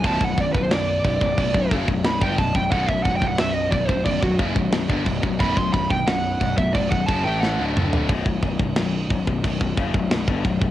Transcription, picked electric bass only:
\new Staff \with { instrumentName = "Picked electric bass" } { \clef bass \time 4/4 \key b \minor \tempo 4 = 89 b,,,16 b,,,16 b,,,16 b,,,16 b,,,8 b,,,16 b,,,16 b,,,16 b,,,16 fis,,16 b,,,16 b,,,16 g,,16 b,,,16 b,,,16 | b,,,16 b,,,16 b,,,16 b,,,16 b,,,8 b,,,16 b,,,16 b,,,16 b,,,16 fis,,16 b,,,16 b,,,16 g,,16 b,,,16 b,,,16 | b,,,16 b,,,16 b,,,16 b,,,16 b,,,8 b,,,16 b,,,16 b,,,16 b,,,16 fis,,16 a,,8 d,,8. | b,,,16 b,,,16 b,,,16 b,,,16 b,,,8 b,,,16 b,,,16 b,,,16 b,,,16 fis,,16 b,,,16 b,,,16 g,,16 b,,,16 b,,,16 | }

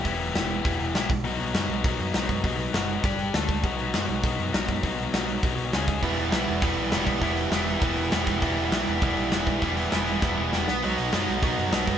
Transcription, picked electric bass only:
\new Staff \with { instrumentName = "Picked electric bass" } { \clef bass \time 4/4 \key e \minor \tempo 4 = 201 e,,4 e,,4 e,,8 e,,8 ais,,8 b,,8 | b,,8 b,,8 fis,8 b,,8 b,,8 fis,8 b,,8 fis,8 | b,,4 fis,,4 g,,8 g,,8 d,8 d,8 | b,,8 b,,8 fis,8 b,,8 b,,8 fis,8 b,,8 fis,8 |
b,,4 b,,4 b,,8 b,,8 cis,8 cis,8 | e,,8 e,,8 b,,8 e,,8 e,,8 b,,8 e,,8 b,,8 | e,,4 e,,4 e,,8 e,,8 e,,8 e,,8 | e,,8 e,,8 b,,8 e,,8 e,,8 b,,8 e,,8 b,,8 |
e,,4 e,,4 e,,8 e,,8 e,,8 b,,8 | b,,8 b,,8 fis,8 b,,8 b,,8 fis,8 b,,8 fis,8 | }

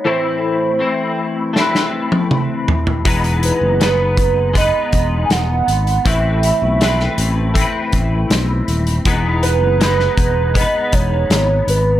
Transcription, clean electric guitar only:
\new Staff \with { instrumentName = "Clean electric guitar" } { \time 4/4 \key e \major \tempo 4 = 80 <a, e a c' e'>4 <a c' e'>4 <a c' e' b'>2 | <e gis b dis' b'>4 <gis b dis' b'>4 <gis b dis' b'>2 | <a, e a c' e' b'>4 <a c' e' b'>4 <a c' e' b'>2 | <e gis b dis' b'>4 <gis b dis' b'>4 <gis b dis' b'>2 | }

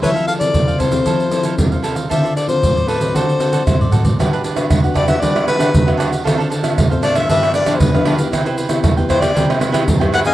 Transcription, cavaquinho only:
\new Staff \with { instrumentName = "Cavaquinho" } { \time 4/4 \key d \dorian \tempo 4 = 116 <e' a' c'' f''>16 <e' a' c'' f''>16 <a' c'' f''>8. <a' c'' f''>16 <e' a' c'' f''>16 <a' c'' f''>16 <e' a' c'' f''>8 <e' a' c'' f''>16 <e' a' c'' f''>16 r16 <a' c'' f''>16 <e' a' c'' f''>16 <a' c'' f''>16 | <f' a' c'' d''>16 <f' a' c'' d''>16 <f' a' c'' d''>8. <a' c'' d''>16 <f' a' c'' d''>16 <a' c'' d''>16 <fis' a' c'' d''>8 <fis' a' c'' d''>16 <fis' a' c'' d''>16 r16 <a' c'' d''>16 <fis' a' c'' d''>16 <a' c'' d''>16 | \key g \major <d' g' b' fis''>16 <d' g' b' fis''>16 <d' g' b' fis''>8. <g' b' fis''>16 <d' g' b' fis''>16 <g' b' fis''>16 <d' g' b' fis''>8 <d' g' b' fis''>16 <d' g' b' fis''>16 r16 <g' b' fis''>16 <d' g' b' fis''>16 <g' b' fis''>16 | <d' a' c'' f''>16 <d' a' c'' f''>16 <d' a' c'' f''>8. <a' c'' f''>16 <d' a' c'' f''>16 <a' c'' f''>16 <d' g' b' f''>8 <d' g' b' f''>16 <d' g' b' f''>16 r16 <g' b' f''>16 <d' g' b' f''>16 <g' b' f''>16 |
<e' b' c'' g''>16 <e' b' c'' g''>16 <e' b' c'' g''>8. <b' c'' g''>16 <e' b' c'' g''>16 <b' c'' g''>16 <e' b' c'' g''>8 <e' b' c'' g''>16 <e' b' c'' g''>16 r16 <b' c'' g''>16 <e' b' c'' g''>16 <b' c'' g''>16 | }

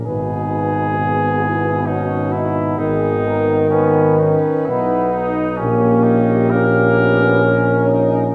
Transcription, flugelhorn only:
\new Staff \with { instrumentName = "Flugelhorn" } { \time 3/4 \key gis \phrygian \tempo 4 = 66 gis'2 dis'8 e'8 | \key gis \minor dis'4 cis'8 dis'8 e'8 dis'8 | cis'8 dis'8 ais'4. r8 | }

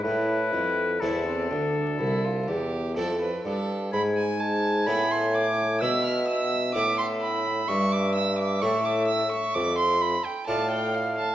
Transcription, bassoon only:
\new Staff \with { instrumentName = "Bassoon" } { \clef bass \time 4/4 \key a \minor \tempo 4 = 64 a,8 f,8 e,8 d,8 c,8 e,8 f,8 g,8 | gis,4 a,4 b,4 a,4 | g,4 a,4 f,8 r8 a,4 | }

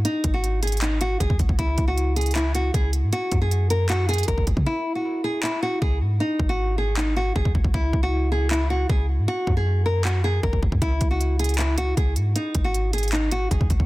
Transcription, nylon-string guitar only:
\new Staff \with { instrumentName = "Nylon-string guitar" } { \time 4/4 \key cis \dorian \tempo 4 = 156 dis'8. fis'8. gis'8 dis'8 fis'8 gis'8 r8 | e'8. fis'8. gis'8 e'8 fis'8 gis'8 r8 | fis'8. gis'8. ais'8 fis'8 gis'8 ais'8 r8 | e'8. fis'8. gis'8 e'8 fis'8 gis'8 r8 |
dis'8. fis'8. gis'8 dis'8 fis'8 gis'8 r8 | e'8. fis'8. gis'8 e'8 fis'8 gis'8 r8 | fis'8. gis'8. ais'8 fis'8 gis'8 ais'8 r8 | e'8. fis'8. gis'8 e'8 fis'8 gis'8 r8 |
dis'8. fis'8. gis'8 dis'8 fis'8 gis'8 r8 | }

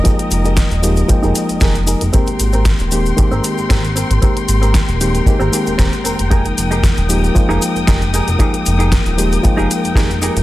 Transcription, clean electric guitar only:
\new Staff \with { instrumentName = "Clean electric guitar" } { \time 4/4 \key f \minor \tempo 4 = 115 <ees' g' aes' bes'>16 r8 <ees' g' aes' bes'>16 r4 r16 <ees' g' aes' bes'>16 r8 <ees' g' aes' bes'>16 r16 <ees' g' aes' bes'>16 r16 | <c' g' bes'>16 r8 <c' g' bes'>16 r4 r16 <c' g' bes'>16 r8 <c' g' bes'>16 r16 <c' g' bes'>16 r16 | <c' g' bes'>16 r8 <c' g' bes'>16 r4 r16 <c' g' bes'>16 r8 <c' g' bes'>16 r16 <c' g' bes'>16 r16 | <ees' g' aes' bes'>16 r8 <ees' g' aes' bes'>16 r4 r16 <ees' g' aes' bes'>16 r8 <ees' g' aes' bes'>16 r16 <ees' g' aes' bes'>16 r16 |
<ees' g' aes' bes'>16 r8 <ees' g' aes' bes'>16 r4 r16 <ees' g' aes' bes'>16 r8 <ees' g' aes' bes'>16 r16 <ees' g' aes' bes'>16 r16 | }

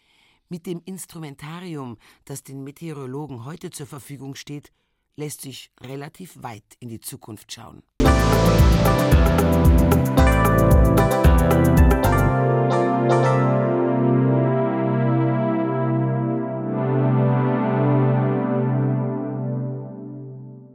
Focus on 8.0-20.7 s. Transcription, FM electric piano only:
\new Staff \with { instrumentName = "FM electric piano" } { \time 4/4 \key a \minor \tempo 4 = 113 << { r1 | r2 r8 <g'' b''>8 a''16 <e'' g''>16 f''8 | r1 | r1 |
r1 | r1 | } \\ { <c' e' g' b' d''>8 r16 <c' e' g' b' e''>8 r16 <c' e' g' b' d''>16 <c' e' g' b' d''>4. r8. | <c' e' g' b' c'' d''>4~ <c' e' g' b' c'' d''>16 r16 <c' e' g' b' d''>16 <c' e' g' b' d''>8 r4 r16 <c' f' a' bes' c'' d''>8~ | <c' f' a' bes' c'' d''>8 r16 <c' f' a' bes' d''>8 r16 <c' f' a' bes' d''>16 <c' f' a' bes' e''>4. r8. | r1 |
r1 | r1 | } >> }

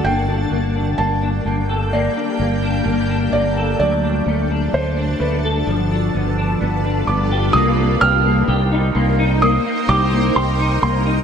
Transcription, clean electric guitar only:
\new Staff \with { instrumentName = "Clean electric guitar" } { \time 4/4 \key g \minor \tempo 4 = 64 bes16 d'16 bes16 d'16 bes16 d'16 bes16 a'16 bes16 d'16 bes16 d'16 bes16 d'16 bes16 a'16 | fis16 d'16 a16 d'16 a16 d'16 a16 a'16 f16 d'16 b16 d'16 b16 d'16 b16 g'16 | \key c \dorian bes16 bes16 g'16 bes16 g'16 ees'16 bes16 ees'16 bes16 bes16 g'16 bes16 g'16 ees'16 bes16 ees'16 | }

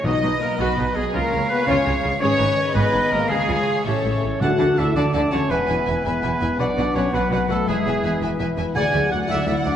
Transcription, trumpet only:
\new Staff \with { instrumentName = "Trumpet" } { \time 6/8 \key cis \mixolydian \tempo 4. = 111 dis''4 ais'8 b'4 gis'8 | ais'4 b'8 cis''4 r8 | cis''4. b'4 ais'8 | gis'4. cis''4. |
\key d \lydian fis''4 e''8 d''8 d''8 cis''8 | b'4. b'4. | d''4 cis''8 b'8 b'8 a'8 | gis'4. r4. |
gis''4 fis''8 e''8 e''8 d''8 | }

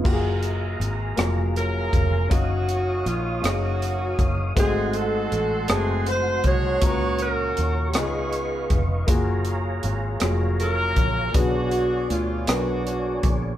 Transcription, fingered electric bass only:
\new Staff \with { instrumentName = "Fingered electric bass" } { \clef bass \time 6/8 \key fis \major \tempo 4. = 53 fis,,4 gis,,8 eis,,4 eis,,8 | fis,,4 ais,,8 fis,,4 fis,,8 | gis,,4 a,,8 fis,,4 bis,,8 | cis,4 dis,8 cis,4 eis,,8 |
fis,,4 gis,,8 eis,,4 ais,,8 | b,,4 d,8 b,,4 ais,,8 | }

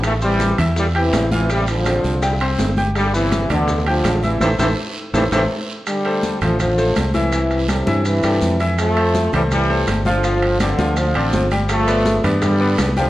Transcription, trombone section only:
\new Staff \with { instrumentName = "Trombone section" } { \clef bass \time 4/4 \key g \mixolydian \tempo 4 = 165 <e a>8 <e g>4 r8 <e g>8 <c e>4 <c e>8 | <c g>8 <d f>2 r4. | <d g>8 <c e>4 <b, d>4 <d f>4 <c e>8 | <a, c e>8 <a, c e>8 r4 <a, c e>8 <a, c e>8 r4 |
<d g>4. <d f>8 <d f>4 r8 <c e>8~ | <c e>4 <a, c>4 <c e>4. r8 | <f a>4. <e g>8 <e g>4 r8 <d f>8~ | <d f>4 <g, d>4 <d f>4. r8 |
<f a>4. r8 <d g>4 r8 <d f>8 | }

